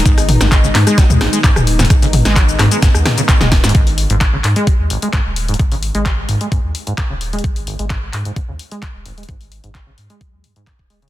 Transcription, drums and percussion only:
0.00 closed hi-hat medium
0.06 kick loud
0.06 closed hi-hat medium
0.06 shaker medium
0.18 cross-stick medium
0.18 open hi-hat medium
0.18 shaker soft
0.29 open hi-hat loud
0.29 mid tom medium
0.41 cross-stick medium
0.41 snare medium
0.41 closed hi-hat medium
0.41 shaker medium
0.52 kick loud
0.52 cross-stick medium
0.52 clap loud
0.52 closed hi-hat medium
0.52 shaker medium
0.64 shaker soft
0.75 snare soft
0.75 clap medium
0.75 open hi-hat loud
0.87 cross-stick medium
0.87 closed hi-hat medium
0.87 shaker medium
0.98 kick loud
0.98 snare medium
0.98 closed hi-hat medium
0.98 shaker medium
1.10 mid tom medium
1.10 shaker soft
1.21 cross-stick medium
1.21 snare medium
1.21 open hi-hat loud
1.33 closed hi-hat medium
1.33 shaker medium
1.44 kick loud
1.44 clap loud
1.44 closed hi-hat medium
1.44 shaker medium
1.56 cross-stick medium
1.56 mid tom medium
1.56 shaker soft
1.67 open hi-hat loud
1.79 snare medium
1.79 closed hi-hat medium
1.79 mid tom medium
1.79 shaker medium
1.85 closed hi-hat medium
1.90 kick loud
1.90 cross-stick medium
1.90 closed hi-hat medium
1.90 shaker medium
2.02 open hi-hat medium
2.02 shaker soft
2.13 open hi-hat loud
2.13 mid tom loud
2.25 cross-stick medium
2.25 snare medium
2.25 closed hi-hat medium
2.25 shaker medium
2.36 kick loud
2.36 clap loud
2.36 closed hi-hat medium
2.36 shaker medium
2.49 shaker soft
2.59 cross-stick medium
2.59 snare soft
2.59 clap medium
2.59 open hi-hat loud
2.71 closed hi-hat medium
2.71 shaker medium
2.82 kick loud
2.82 snare medium
2.82 closed hi-hat medium
2.82 shaker medium
2.94 cross-stick medium
2.94 shaker soft
3.06 cross-stick medium
3.06 snare medium
3.06 open hi-hat loud
3.06 mid tom loud
3.18 closed hi-hat medium
3.18 shaker medium
3.29 kick loud
3.29 cross-stick medium
3.29 clap loud
3.29 closed hi-hat medium
3.29 shaker medium
3.41 snare medium
3.41 mid tom loud
3.41 shaker soft
3.52 kick medium
3.52 snare medium
3.52 open hi-hat loud
3.64 snare medium
3.64 closed hi-hat medium
3.64 shaker medium
3.69 closed hi-hat medium
3.75 kick loud
3.75 closed hi-hat medium
3.87 open hi-hat medium
3.98 open hi-hat loud
4.10 closed hi-hat medium
4.21 kick loud
4.21 clap loud
4.21 closed hi-hat medium
4.44 clap medium
4.44 open hi-hat loud
4.56 closed hi-hat medium
4.67 kick loud
4.67 closed hi-hat medium
4.90 open hi-hat loud
5.02 closed hi-hat medium
5.13 kick loud
5.13 clap loud
5.13 closed hi-hat medium
5.36 open hi-hat loud
5.48 closed hi-hat soft
5.54 closed hi-hat medium
5.59 kick loud
5.59 closed hi-hat medium
5.72 open hi-hat medium
5.83 open hi-hat loud
5.95 closed hi-hat medium
6.06 kick loud
6.06 clap loud
6.06 closed hi-hat medium
6.29 open hi-hat loud
6.41 closed hi-hat medium
6.52 kick loud
6.52 closed hi-hat medium
6.75 open hi-hat loud
6.87 closed hi-hat medium
6.98 kick loud
6.98 clap loud
6.98 closed hi-hat medium
7.21 open hi-hat loud
7.33 closed hi-hat soft
7.39 closed hi-hat medium
7.44 kick loud
7.44 closed hi-hat medium
7.56 open hi-hat medium
7.67 open hi-hat loud
7.79 closed hi-hat soft
7.90 kick loud
7.90 clap loud
7.90 closed hi-hat medium
8.13 clap medium
8.13 open hi-hat loud
8.25 closed hi-hat soft
8.36 kick loud
8.36 closed hi-hat medium
8.59 open hi-hat loud
8.71 closed hi-hat medium
8.82 kick loud
8.82 clap loud
8.82 closed hi-hat medium
9.06 open hi-hat loud
9.18 closed hi-hat soft
9.23 closed hi-hat medium
9.29 kick loud
9.29 closed hi-hat medium
9.41 open hi-hat medium
9.52 open hi-hat loud
9.64 closed hi-hat soft
9.75 kick loud
9.75 clap loud
9.75 closed hi-hat medium
9.98 open hi-hat loud
10.10 closed hi-hat soft
10.21 kick loud
10.21 closed hi-hat medium
10.44 open hi-hat loud
10.56 closed hi-hat soft
10.67 kick loud
10.67 clap loud
10.67 closed hi-hat medium
10.79 kick medium
10.90 open hi-hat loud
11.02 closed hi-hat soft

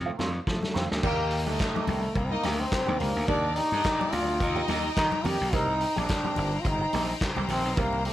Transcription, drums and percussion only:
0.19 snare medium
0.19 high conga medium
0.47 kick loud
0.47 snare medium
0.63 snare medium
0.63 muted conga soft
0.63 high conga medium
0.75 snare loud
0.75 low conga medium
0.92 snare medium
1.03 kick loud
1.03 crash loud
1.31 open hi-hat medium
1.47 high conga medium
1.59 kick loud
1.59 snare loud
1.59 clap medium
1.59 closed hi-hat medium
1.59 muted conga soft
1.76 muted conga soft
1.76 high conga medium
1.87 open hi-hat medium
1.87 high conga medium
1.87 low conga medium
2.15 kick medium
2.15 closed hi-hat medium
2.15 muted conga soft
2.43 snare soft
2.43 open hi-hat medium
2.43 high conga medium
2.72 kick loud
2.72 snare loud
2.72 clap loud
2.72 closed hi-hat medium
2.88 high conga medium
3.00 open hi-hat medium
3.00 high conga medium
3.00 low conga medium
3.28 kick loud
3.28 closed hi-hat medium
3.56 open hi-hat medium
3.72 high conga medium
3.84 kick loud
3.84 snare loud
3.84 clap loud
3.84 closed hi-hat medium
3.84 muted conga soft
4.01 muted conga soft
4.01 high conga medium
4.12 open hi-hat medium
4.12 high conga medium
4.12 low conga medium
4.40 kick loud
4.40 closed hi-hat medium
4.40 muted conga soft
4.56 muted conga soft
4.68 snare soft
4.68 open hi-hat medium
4.68 high conga medium
4.96 kick loud
4.96 snare loud
4.96 clap loud
4.96 closed hi-hat medium
5.12 muted conga soft
5.12 high conga medium
5.25 open hi-hat medium
5.25 high conga medium
5.25 low conga medium
5.53 kick loud
5.53 closed hi-hat medium
5.53 muted conga soft
5.80 open hi-hat medium
5.96 high conga medium
6.09 kick loud
6.09 snare loud
6.09 clap medium
6.09 closed hi-hat medium
6.09 muted conga soft
6.25 high conga medium
6.36 open hi-hat medium
6.36 high conga medium
6.36 low conga medium
6.65 kick loud
6.65 closed hi-hat medium
6.93 open hi-hat medium
6.93 high conga medium
7.21 kick loud
7.21 snare loud
7.21 clap loud
7.21 closed hi-hat medium
7.21 muted conga soft
7.36 high conga medium
7.49 open hi-hat medium
7.49 high conga medium
7.49 low conga medium
7.77 kick loud
7.77 closed hi-hat medium
7.77 muted conga soft
7.93 muted conga soft
8.05 open hi-hat medium

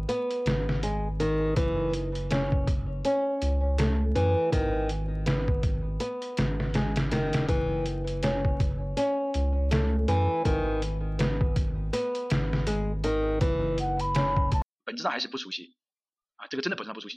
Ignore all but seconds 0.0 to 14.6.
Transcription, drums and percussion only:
0.09 closed hi-hat medium
0.31 closed hi-hat soft
0.46 snare loud
0.46 closed hi-hat medium
0.69 snare soft
0.83 closed hi-hat medium
1.20 closed hi-hat medium
1.56 kick loud
1.56 closed hi-hat medium
1.94 closed hi-hat medium
2.15 closed hi-hat soft
2.31 snare loud
2.31 closed hi-hat medium
2.52 kick medium
2.68 kick medium
2.68 closed hi-hat medium
3.05 closed hi-hat medium
3.42 closed hi-hat medium
3.79 snare loud
3.79 closed hi-hat medium
4.16 closed hi-hat medium
4.53 kick medium
4.53 closed hi-hat medium
4.89 closed hi-hat medium
5.26 snare loud
5.26 closed hi-hat medium
5.48 kick medium
5.63 kick medium
5.63 closed hi-hat medium
6.00 closed hi-hat medium
6.22 closed hi-hat soft
6.37 snare loud
6.37 closed hi-hat medium
6.60 snare soft
6.74 snare loud
6.74 closed hi-hat medium
6.96 snare medium
6.96 closed hi-hat medium
7.12 snare loud
7.12 closed hi-hat medium
7.33 snare loud
7.33 closed hi-hat medium
7.49 kick loud
7.49 closed hi-hat medium
7.86 closed hi-hat medium
8.07 closed hi-hat soft
8.22 snare loud
8.22 closed hi-hat medium
8.45 kick medium
8.60 kick medium
8.60 closed hi-hat medium
8.97 closed hi-hat medium
9.34 closed hi-hat medium
9.71 snare loud
9.71 closed hi-hat medium
10.08 closed hi-hat medium
10.45 kick loud
10.45 closed hi-hat medium
10.82 closed hi-hat medium
11.19 snare loud
11.19 closed hi-hat medium
11.41 kick medium
11.56 kick medium
11.56 closed hi-hat medium
11.93 closed hi-hat medium
12.15 closed hi-hat soft
12.30 snare loud
12.30 closed hi-hat medium
12.53 snare soft
12.67 closed hi-hat medium
13.04 closed hi-hat medium
13.41 kick loud
13.41 closed hi-hat medium
13.78 closed hi-hat medium
14.00 closed hi-hat soft
14.15 snare loud
14.15 closed hi-hat medium
14.37 kick medium
14.52 kick medium
14.52 closed hi-hat medium

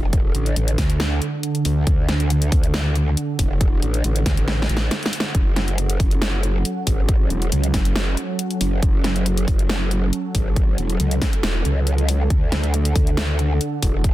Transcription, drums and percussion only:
0.13 kick loud
0.13 closed hi-hat medium
0.35 closed hi-hat medium
0.46 closed hi-hat soft
0.56 closed hi-hat medium
0.68 closed hi-hat medium
0.78 kick medium
0.78 snare medium
0.78 open hi-hat medium
0.90 closed hi-hat medium
1.00 snare loud
1.22 closed hi-hat medium
1.43 closed hi-hat medium
1.55 closed hi-hat soft
1.65 open hi-hat medium
1.87 kick loud
1.87 closed hi-hat medium
2.09 snare medium
2.09 closed hi-hat medium
2.20 closed hi-hat soft
2.30 closed hi-hat medium
2.42 closed hi-hat medium
2.52 kick loud
2.52 open hi-hat medium
2.63 closed hi-hat medium
2.74 snare loud
2.96 closed hi-hat medium
3.17 closed hi-hat medium
3.39 kick medium
3.39 open hi-hat loud
3.61 kick loud
3.61 closed hi-hat medium
3.82 closed hi-hat medium
3.94 closed hi-hat soft
4.04 closed hi-hat medium
4.16 closed hi-hat medium
4.26 kick medium
4.26 snare medium
4.26 open hi-hat medium
4.37 closed hi-hat medium
4.48 snare medium
4.62 snare medium
4.69 closed hi-hat medium
4.77 snare medium
4.91 snare medium
4.91 closed hi-hat medium
5.03 snare loud
5.03 closed hi-hat soft
5.13 open hi-hat loud
5.20 snare loud
5.35 kick loud
5.35 closed hi-hat medium
5.56 snare medium
5.56 closed hi-hat medium
5.68 closed hi-hat soft
5.78 closed hi-hat medium
5.90 closed hi-hat medium
6.00 kick loud
6.00 open hi-hat medium
6.11 closed hi-hat medium
6.22 snare loud
6.43 closed hi-hat medium
6.65 closed hi-hat medium
6.87 kick medium
6.87 open hi-hat loud
7.09 kick loud
7.09 closed hi-hat medium
7.30 closed hi-hat medium
7.42 closed hi-hat soft
7.52 closed hi-hat medium
7.64 closed hi-hat medium
7.74 kick medium
7.74 snare medium
7.74 open hi-hat medium
7.85 closed hi-hat medium
7.96 snare loud
8.17 closed hi-hat medium
8.39 closed hi-hat medium
8.51 closed hi-hat soft
8.61 open hi-hat loud
8.83 kick loud
8.83 closed hi-hat medium
9.04 snare medium
9.04 closed hi-hat medium
9.16 closed hi-hat soft
9.26 closed hi-hat medium
9.37 closed hi-hat medium
9.48 kick loud
9.48 open hi-hat medium
9.59 closed hi-hat medium
9.69 snare loud
9.91 closed hi-hat medium
10.13 closed hi-hat medium
10.35 kick medium
10.35 open hi-hat medium
10.56 kick loud
10.56 closed hi-hat medium
10.78 closed hi-hat medium
10.90 closed hi-hat soft
11.00 closed hi-hat medium
11.11 closed hi-hat medium
11.22 kick medium
11.22 snare medium
11.22 open hi-hat medium
11.33 closed hi-hat medium
11.43 snare loud
11.65 closed hi-hat medium
11.87 closed hi-hat medium
11.98 closed hi-hat soft
12.09 open hi-hat medium
12.30 kick loud
12.30 closed hi-hat medium
12.52 snare medium
12.52 closed hi-hat medium
12.64 closed hi-hat soft
12.74 closed hi-hat medium
12.85 closed hi-hat medium
12.96 kick loud
12.96 open hi-hat medium
13.07 closed hi-hat medium
13.17 snare loud
13.39 closed hi-hat medium
13.61 closed hi-hat medium
13.83 kick medium
13.83 open hi-hat medium
14.04 kick loud
14.04 closed hi-hat medium

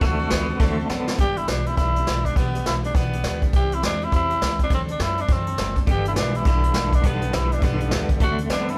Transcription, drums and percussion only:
0.01 kick loud
0.01 open hi-hat soft
0.30 snare loud
0.30 open hi-hat medium
0.60 kick loud
0.60 open hi-hat soft
0.89 snare medium
1.08 snare loud
1.18 kick loud
1.18 closed hi-hat medium
1.37 closed hi-hat medium
1.48 snare loud
1.48 closed hi-hat medium
1.66 closed hi-hat medium
1.77 kick loud
1.77 closed hi-hat medium
1.96 closed hi-hat medium
2.07 snare loud
2.07 closed hi-hat medium
2.25 kick medium
2.25 closed hi-hat medium
2.36 kick loud
2.36 closed hi-hat medium
2.55 closed hi-hat medium
2.66 snare loud
2.66 closed hi-hat medium
2.84 closed hi-hat medium
2.95 kick loud
2.95 closed hi-hat medium
3.13 closed hi-hat medium
3.24 snare loud
3.24 closed hi-hat medium
3.42 kick medium
3.42 closed hi-hat medium
3.53 kick loud
3.53 closed hi-hat medium
3.72 closed hi-hat medium
3.83 snare loud
3.83 closed hi-hat medium
4.02 closed hi-hat medium
4.12 kick loud
4.12 closed hi-hat medium
4.30 closed hi-hat medium
4.42 snare loud
4.42 closed hi-hat medium
4.59 kick medium
4.59 closed hi-hat medium
4.70 kick loud
4.70 closed hi-hat medium
4.88 closed hi-hat medium
5.00 snare loud
5.00 closed hi-hat medium
5.17 closed hi-hat medium
5.28 kick loud
5.28 closed hi-hat medium
5.47 closed hi-hat medium
5.58 snare loud
5.58 closed hi-hat medium
5.76 kick medium
5.76 closed hi-hat medium
5.87 kick loud
5.87 closed hi-hat medium
6.05 closed hi-hat medium
6.16 snare loud
6.16 closed hi-hat medium
6.34 closed hi-hat medium
6.45 kick loud
6.45 closed hi-hat medium
6.64 closed hi-hat medium
6.74 snare loud
6.74 closed hi-hat medium
6.93 kick medium
6.93 closed hi-hat medium
7.04 kick loud
7.04 closed hi-hat medium
7.22 closed hi-hat medium
7.33 snare loud
7.33 closed hi-hat medium
7.52 closed hi-hat medium
7.62 kick loud
7.62 closed hi-hat medium
7.80 closed hi-hat medium
7.91 snare loud
7.91 closed hi-hat medium
8.09 kick medium
8.09 closed hi-hat medium
8.20 kick loud
8.20 closed hi-hat medium
8.38 closed hi-hat medium
8.50 snare loud
8.50 closed hi-hat medium
8.68 closed hi-hat medium

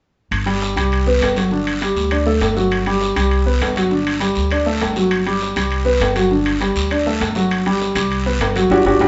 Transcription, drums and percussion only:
0.32 high timbale medium
0.32 long guiro medium
0.47 high timbale medium
0.62 low timbale medium
0.62 short guiro medium
0.77 high timbale medium
0.77 short guiro medium
0.92 high timbale medium
0.92 long guiro medium
1.22 high timbale medium
1.22 low timbale medium
1.22 short guiro medium
1.36 high timbale medium
1.36 short guiro medium
1.51 long guiro medium
1.67 high timbale medium
1.81 high timbale medium
1.81 low timbale medium
1.81 short guiro medium
1.96 short guiro medium
2.11 high timbale medium
2.11 long guiro medium
2.41 high timbale medium
2.41 low timbale medium
2.41 short guiro medium
2.57 short guiro medium
2.71 high timbale medium
2.71 long guiro medium
2.86 high timbale medium
3.01 low timbale medium
3.01 short guiro medium
3.16 high timbale medium
3.16 short guiro medium
3.31 high timbale medium
3.31 long guiro medium
3.61 high timbale medium
3.61 low timbale medium
3.61 short guiro medium
3.76 high timbale medium
3.76 short guiro medium
3.91 long guiro medium
4.07 high timbale medium
4.21 high timbale medium
4.21 low timbale medium
4.21 short guiro medium
4.35 short guiro medium
4.51 high timbale medium
4.51 long guiro medium
4.81 high timbale medium
4.81 low timbale medium
4.81 short guiro soft
4.96 short guiro medium
5.11 high timbale medium
5.11 long guiro medium
5.27 high timbale medium
5.41 low timbale soft
5.41 short guiro medium
5.56 high timbale medium
5.56 short guiro medium
5.71 high timbale medium
5.71 long guiro medium
6.00 high timbale medium
6.00 low timbale medium
6.00 short guiro medium
6.16 high timbale medium
6.16 short guiro medium
6.31 long guiro medium
6.46 high timbale medium
6.61 high timbale medium
6.61 low timbale medium
6.61 short guiro medium
6.76 short guiro medium
6.90 high timbale medium
6.90 long guiro medium
7.20 high timbale medium
7.20 low timbale medium
7.20 short guiro medium
7.35 short guiro medium
7.51 high timbale medium
7.51 long guiro medium
7.66 high timbale medium
7.80 low timbale medium
7.80 short guiro medium
7.95 high timbale medium
7.95 short guiro medium
8.11 high timbale medium
8.11 long guiro medium
8.40 high timbale medium
8.40 low timbale medium
8.40 short guiro medium
8.56 high timbale medium
8.56 short guiro medium
8.70 high timbale medium
8.70 long guiro medium
8.85 high timbale medium
8.85 long guiro medium
9.00 high timbale medium
9.00 long guiro medium

